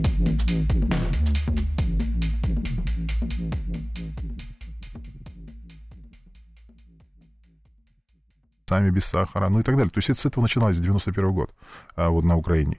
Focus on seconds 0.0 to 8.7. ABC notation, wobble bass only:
X:1
M:4/4
L:1/16
Q:"Swing 16ths" 1/4=138
K:C
V:1 name="Wobble bass" clef=bass
A,,,6 A,,,2 E,,,2 D,,6 | A,,,6 A,,,2 E,,,2 A,,,4 A,,,2- | A,,,6 A,,,2 E,,, z A,,,2 E,,, z E,,, E,,, | A,,,6 A,,,2 E,,,2 A,,,4 A,,,2- |
A,,,6 A,,,2 E,,, z A,,,2 G,,,2 A,,,2 |]